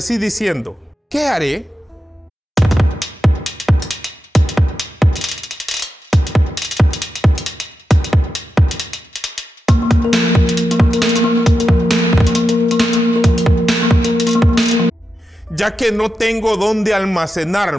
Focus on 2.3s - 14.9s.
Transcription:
2.57 kick loud
2.57 closed hi-hat medium
2.62 kick medium
2.65 kick medium
2.71 kick medium
2.71 kick soft
2.71 closed hi-hat soft
2.77 kick soft
2.80 kick medium
3.02 closed hi-hat medium
3.24 kick loud
3.46 closed hi-hat medium
3.60 closed hi-hat soft
3.68 kick loud
3.82 closed hi-hat soft
3.91 closed hi-hat medium
4.04 closed hi-hat soft
4.35 kick loud
4.35 closed hi-hat medium
4.49 closed hi-hat soft
4.57 kick medium
4.80 closed hi-hat medium
5.02 kick loud
5.16 closed hi-hat soft
5.21 closed hi-hat soft
5.24 closed hi-hat medium
5.29 closed hi-hat soft
5.31 closed hi-hat soft
5.38 closed hi-hat soft
5.43 closed hi-hat soft
5.51 closed hi-hat soft
5.60 closed hi-hat soft
5.68 closed hi-hat medium
5.71 closed hi-hat medium
5.74 closed hi-hat soft
5.77 closed hi-hat soft
5.79 closed hi-hat soft
5.82 closed hi-hat soft
6.13 kick loud
6.13 closed hi-hat medium
6.27 closed hi-hat soft
6.35 kick loud
6.57 closed hi-hat medium
6.62 closed hi-hat medium
6.65 closed hi-hat soft
6.71 closed hi-hat soft
6.77 kick loud
6.77 closed hi-hat soft
6.93 closed hi-hat soft
7.02 closed hi-hat medium
7.16 closed hi-hat soft
7.24 kick loud
7.38 closed hi-hat soft
7.46 closed hi-hat medium
7.60 closed hi-hat soft
7.91 kick loud
7.91 closed hi-hat medium
8.04 closed hi-hat soft
8.13 kick medium
8.35 closed hi-hat medium
8.57 kick loud
8.71 closed hi-hat soft
8.80 closed hi-hat medium
8.93 closed hi-hat soft
9.16 closed hi-hat soft
9.24 closed hi-hat medium
9.38 closed hi-hat soft
9.68 9.79 A#3 medium
9.68 kick loud
9.68 closed hi-hat medium
9.82 9.89 A#3 medium
9.91 kick medium
9.91 closed hi-hat soft
10.04 10.11 A#4 medium
10.13 10.23 F3 medium
10.13 snare loud
10.13 closed hi-hat medium
10.35 kick loud
10.49 closed hi-hat soft
10.57 closed hi-hat medium
10.71 10.77 A#3 medium
10.71 closed hi-hat soft
10.80 10.90 A#3 medium
10.80 kick loud
10.93 11.01 A#4 medium
10.93 closed hi-hat soft
11.02 snare loud
11.02 closed hi-hat medium
11.09 closed hi-hat soft
11.15 11.19 A#3 medium
11.15 closed hi-hat soft
11.24 11.34 A#3 medium
11.38 11.44 A#3 medium
11.46 kick loud
11.46 closed hi-hat medium
11.60 11.66 A#4 medium
11.60 closed hi-hat soft
11.68 11.79 F3 medium
11.68 kick loud
11.91 snare loud
11.91 closed hi-hat medium
12.13 kick soft
12.18 kick medium
12.20 kick medium
12.27 12.33 A#3 medium
12.27 closed hi-hat soft
12.35 12.45 A#3 medium
12.35 closed hi-hat medium
12.49 12.57 A#4 medium
12.49 closed hi-hat soft
12.71 12.75 A#3 medium
12.71 closed hi-hat soft
12.79 12.90 A#3 medium
12.79 snare loud
12.79 closed hi-hat medium
12.93 13.00 A#3 medium
12.93 closed hi-hat soft
13.16 13.22 A#4 medium
13.24 13.34 F3 medium
13.24 kick loud
13.24 closed hi-hat medium
13.38 closed hi-hat soft
13.46 kick medium
13.68 snare loud
13.68 closed hi-hat medium
13.82 13.89 A#3 medium
13.91 14.01 A#3 medium
13.91 kick loud
14.04 14.12 A#4 medium
14.04 closed hi-hat soft
14.20 closed hi-hat medium
14.27 14.30 A#3 medium
14.27 closed hi-hat soft
14.29 closed hi-hat soft
14.31 closed hi-hat soft
14.33 14.45 A#3 medium
14.33 closed hi-hat soft
14.42 kick medium
14.49 14.55 A#3 medium
14.57 snare loud
14.57 closed hi-hat soft
14.60 closed hi-hat soft
14.63 closed hi-hat soft
14.66 closed hi-hat medium
14.68 14.77 A#4 medium
14.68 closed hi-hat medium
14.71 closed hi-hat soft
14.80 14.90 F3 medium

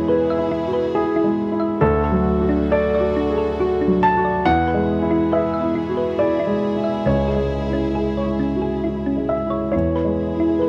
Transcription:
0.00 1.77 E2 medium
0.00 1.24 G#3 soft
0.00 1.78 B3 medium
0.00 0.26 E4 soft
0.00 1.78 E4 medium
0.00 1.78 G#4 medium
0.00 1.84 C#5 medium
0.08 0.55 G#4 soft
0.08 0.21 B4 medium
0.08 0.92 B4 medium
0.30 0.43 E5 medium
0.38 0.84 E4 soft
0.52 0.65 E4 medium
0.68 0.96 F#4 soft
0.73 0.86 B4 medium
0.95 1.41 E4 soft
0.95 1.77 G#4 medium
0.95 1.08 G#4 medium
1.16 1.29 E4 medium
1.24 1.70 G#3 soft
1.52 1.81 E4 medium
1.60 1.73 E5 medium
1.81 4.41 D2 medium
1.81 1.94 D4 medium
1.81 4.46 D4 medium
1.81 4.46 F#4 medium
1.81 2.67 A4 medium
1.81 4.46 A4 medium
2.04 2.17 A4 medium
2.12 2.60 F#3 medium
2.42 2.89 F#4 soft
2.49 2.63 D4 medium
2.71 3.18 A4 medium
2.71 2.85 A4 medium
2.71 3.55 D5 medium
2.95 3.07 D5 medium
3.00 3.47 F#4 medium
3.16 3.29 D4 medium
3.30 3.59 G#4 soft
3.38 3.51 A4 medium
3.60 4.05 F#4 medium
3.60 3.73 F#4 medium
3.81 3.94 D4 medium
3.87 4.33 F#3 medium
4.03 4.43 A5 medium
4.17 4.45 F#4 medium
4.25 4.37 D5 medium
4.45 7.02 E2 medium
4.45 7.06 B3 medium
4.45 4.58 E4 medium
4.45 9.72 E4 medium
4.45 9.72 G#4 medium
4.45 5.27 F#5 medium
4.68 4.80 B4 medium
4.74 5.20 G#3 medium
5.02 5.48 E4 soft
5.11 5.23 E4 medium
5.32 5.78 G#4 medium
5.32 5.45 B4 medium
5.32 6.15 E5 medium
5.54 5.66 E5 medium
5.61 6.06 E4 soft
5.75 5.88 E4 medium
5.89 6.18 F#4 soft
5.97 6.10 B4 medium
6.19 6.65 E4 soft
6.19 6.31 G#4 medium
6.19 7.02 D5 medium
6.40 6.53 E4 medium
6.47 6.94 G#3 soft
6.76 7.06 E4 soft
6.84 6.97 E5 medium
7.06 9.69 C#2 soft
7.06 10.68 G#3 soft
7.06 7.19 C#4 medium
7.06 9.26 C#5 medium
7.28 7.42 G#4 medium
7.36 7.84 G#3 soft
7.67 8.14 E4 soft
7.73 7.86 C#4 medium
7.95 8.09 G#4 medium
7.95 8.44 G#4 soft
8.17 8.31 C#5 medium
8.26 8.73 E4 soft
8.40 8.53 C#4 medium
8.56 8.85 F#4 soft
8.62 8.75 G#4 medium
8.84 8.97 E4 medium
8.84 9.33 E4 soft
9.06 9.20 C#4 medium
9.16 9.63 G#3 soft
9.29 9.70 E5 medium
9.46 9.75 E4 soft
9.46 9.64 C#5 medium
9.72 10.68 E2 soft
9.72 9.86 E4 medium
9.72 10.68 E4 soft
9.72 10.68 G#4 soft
9.72 10.56 C#5 medium
9.96 10.09 B4 medium
10.05 10.50 G#3 soft
10.34 10.68 E4 soft
10.40 10.53 E4 medium
10.59 10.68 G#4 soft
10.59 10.68 B4 soft
10.59 10.68 B4 medium

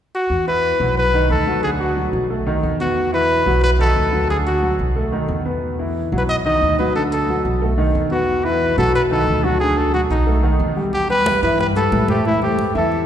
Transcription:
0.15 0.45 F#4 medium
0.30 0.76 E2 medium
0.47 0.74 E3 medium
0.47 0.74 E4 medium
0.47 0.94 B4 medium
0.80 1.27 B1 medium
0.80 1.08 F#3 medium
0.80 1.08 F#4 medium
0.98 1.28 B4 medium
1.14 1.41 D#3 medium
1.14 1.41 D#4 medium
1.30 2.07 D2 medium
1.30 1.61 A4 medium
1.47 1.61 F#3 medium
1.47 1.61 F#4 medium
1.63 1.91 D3 medium
1.63 1.91 D4 medium
1.63 1.71 G#4 medium
1.80 2.11 F#4 medium
1.97 2.24 F#3 medium
1.97 2.24 F#4 soft
2.13 2.60 B1 medium
2.30 2.44 A3 medium
2.30 2.44 A4 medium
2.46 2.74 D#3 medium
2.46 2.74 D#4 medium
2.63 3.41 E2 medium
2.80 3.07 B3 medium
2.80 3.11 F#4 medium
2.80 3.07 B4 medium
3.12 3.40 E3 medium
3.12 3.40 E4 medium
3.12 3.60 B4 loud
3.46 3.93 B1 medium
3.46 3.73 F#3 medium
3.46 3.74 F#4 medium
3.64 3.71 B4 medium
3.79 4.06 D#3 medium
3.79 4.06 D#4 medium
3.79 4.27 A4 medium
3.96 4.73 D2 medium
4.12 4.26 F#3 medium
4.12 4.26 F#4 medium
4.29 4.56 D3 medium
4.29 4.57 D4 medium
4.29 4.38 G#4 medium
4.47 4.77 F#4 medium
4.62 4.90 F#3 soft
4.62 4.90 F#4 soft
4.79 5.25 B1 medium
4.96 5.09 A3 medium
4.96 5.10 A4 medium
5.12 5.39 D#3 medium
5.12 5.40 D#4 medium
5.28 6.06 E2 medium
5.45 5.73 B3 medium
5.45 5.73 B4 medium
5.79 6.06 E3 medium
5.79 6.06 E4 medium
6.12 6.58 B1 medium
6.12 6.39 F#3 medium
6.12 6.40 F#4 medium
6.18 6.23 B4 medium
6.29 6.36 D#5 loud
6.45 6.73 D#3 medium
6.45 6.73 D#4 medium
6.45 6.76 D#5 medium
6.62 7.39 D2 medium
6.79 6.92 F#3 medium
6.79 6.93 F#4 medium
6.79 6.94 B4 medium
6.95 7.23 D3 medium
6.95 7.23 D4 medium
6.95 7.03 A4 medium
7.12 7.43 A4 medium
7.29 7.56 F#3 soft
7.29 7.56 F#4 soft
7.45 7.91 B1 medium
7.61 7.75 A3 medium
7.61 7.75 A4 medium
7.78 8.05 D#3 medium
7.78 8.05 D#4 medium
7.95 8.72 E2 medium
8.11 8.38 B3 medium
8.11 8.46 F#4 medium
8.11 8.38 B4 medium
8.44 8.72 E3 medium
8.44 8.72 E4 medium
8.44 8.78 B4 medium
8.77 9.24 B1 medium
8.77 9.05 F#3 medium
8.77 9.05 F#4 medium
8.77 8.93 A4 medium
8.95 9.02 B4 medium
9.11 9.38 D#3 medium
9.11 9.38 D#4 medium
9.11 9.45 A4 medium
9.27 10.04 D2 medium
9.44 9.57 F#3 medium
9.44 9.60 F#4 medium
9.44 9.58 F#4 medium
9.60 9.88 D3 medium
9.60 9.88 D4 medium
9.60 9.79 G#4 medium
9.78 9.94 A4 medium
9.94 10.21 F#3 medium
9.94 10.21 F#4 soft
9.94 10.02 F#4 medium
10.10 10.56 B1 medium
10.10 10.57 D#4 medium
10.26 10.40 A3 medium
10.26 10.40 A4 medium
10.43 10.70 D#3 medium
10.43 10.70 D#4 medium
10.59 11.37 E2 medium
10.76 10.90 G3 medium
10.76 10.90 G4 medium
10.93 11.09 G4 medium
10.93 high conga soft
11.09 11.36 G3 medium
11.09 11.37 G4 medium
11.09 11.37 B4 medium
11.09 11.41 B4 loud
11.09 high conga soft
11.26 high conga medium
11.42 11.89 G2 medium
11.42 11.56 E3 medium
11.42 11.56 E4 medium
11.42 11.58 B4 medium
11.42 11.56 E5 medium
11.42 high conga soft
11.59 11.73 G3 medium
11.59 11.73 G4 medium
11.59 11.73 B4 medium
11.59 11.68 B4 medium
11.59 high conga soft
11.76 12.03 G3 medium
11.76 12.03 G4 medium
11.76 12.07 A4 medium
11.76 12.03 B4 medium
11.76 high conga soft
11.92 12.69 A2 medium
11.92 high conga medium
12.08 12.22 A3 medium
12.08 12.25 G4 medium
12.08 12.22 A4 medium
12.08 12.23 C5 medium
12.08 high conga medium
12.25 12.39 E3 medium
12.25 12.39 E4 medium
12.25 12.42 E4 medium
12.25 12.39 E5 medium
12.25 high conga soft
12.42 12.69 A3 medium
12.42 12.73 G4 medium
12.42 12.69 A4 medium
12.42 12.69 C5 medium
12.42 high conga soft
12.58 high conga medium
12.75 13.06 E2 medium
12.75 13.02 E3 medium
12.75 13.02 E4 medium
12.75 13.06 A4 medium
12.75 13.02 E5 medium
12.75 high conga soft
12.92 high conga soft

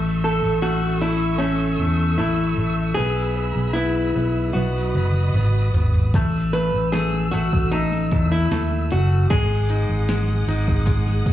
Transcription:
0.00 0.40 A1 medium
0.00 0.22 A3 medium
0.00 2.94 A4 medium
0.00 4.51 E5 soft
0.00 2.94 C#6 medium
0.00 4.51 E6 medium
0.24 0.61 A3 soft
0.24 0.62 A4 medium
0.44 1.76 A1 medium
0.62 1.01 A3 soft
0.62 1.01 F#4 medium
1.01 1.38 A3 soft
1.01 1.38 E4 medium
1.38 2.18 A3 soft
1.38 2.17 C#4 medium
1.80 2.16 E2 medium
2.18 2.56 A1 medium
2.18 2.95 A3 soft
2.18 2.99 E4 medium
2.58 2.94 A1 medium
2.94 3.52 B1 medium
2.94 3.35 B3 medium
2.94 3.71 G#4 medium
2.94 4.54 G#4 medium
2.94 4.54 B5 medium
3.36 3.74 B3 soft
3.56 4.11 B1 medium
3.73 4.14 B3 medium
3.73 4.50 E4 medium
4.16 4.53 B1 medium
4.16 4.54 B3 soft
4.53 4.92 B1 medium
4.53 4.94 B3 medium
4.53 5.70 F#4 medium
4.53 6.12 F#4 medium
4.53 6.13 D#5 soft
4.53 6.13 B5 medium
4.53 6.13 D#6 medium
4.53 high tom soft
4.95 5.32 F#1 medium
4.95 5.34 B3 soft
4.95 mid tom medium
5.14 mid tom medium
5.34 5.71 G#1 medium
5.34 5.73 B3 soft
5.34 mid tom medium
5.74 6.12 G#1 medium
5.74 6.13 B3 soft
5.74 floor tom medium
5.94 floor tom medium
6.14 6.70 A1 medium
6.14 9.27 A3 soft
6.14 6.53 A3 medium
6.14 9.27 E6 medium
6.14 kick medium
6.14 closed hi-hat medium
6.53 6.93 A3 soft
6.53 6.92 B4 medium
6.53 closed hi-hat medium
6.74 7.30 A1 medium
6.92 7.32 A3 soft
6.92 7.31 G#4 medium
6.92 snare medium
6.92 closed hi-hat medium
7.31 8.12 A1 medium
7.31 7.71 A3 soft
7.31 7.73 F#4 medium
7.31 closed hi-hat medium
7.53 kick medium
7.71 8.50 A3 soft
7.71 8.31 D#4 medium
7.71 closed hi-hat medium
7.92 snare soft
8.11 8.49 E2 medium
8.11 kick medium
8.11 closed hi-hat medium
8.32 8.93 E4 medium
8.51 8.89 D#2 medium
8.51 9.28 A3 soft
8.51 snare medium
8.51 closed hi-hat medium
8.91 9.28 F#1 medium
8.91 9.30 F#4 medium
8.91 closed hi-hat medium
9.30 9.86 G#1 medium
9.30 10.07 G#3 medium
9.30 10.44 G#4 medium
9.30 11.32 G#4 medium
9.30 11.32 F#5 medium
9.30 11.32 D#6 medium
9.30 kick loud
9.30 closed hi-hat medium
9.69 10.47 D#4 soft
9.69 closed hi-hat medium
9.89 10.44 G#1 medium
10.09 10.84 G#3 medium
10.09 snare medium
10.09 closed hi-hat medium
10.47 11.21 G#1 medium
10.47 11.32 D#4 soft
10.47 closed hi-hat medium
10.68 kick medium
10.86 11.32 G#3 soft
10.86 kick medium
10.86 closed hi-hat medium
11.07 snare soft
11.26 11.32 D#2 medium
11.26 kick medium
11.26 closed hi-hat medium

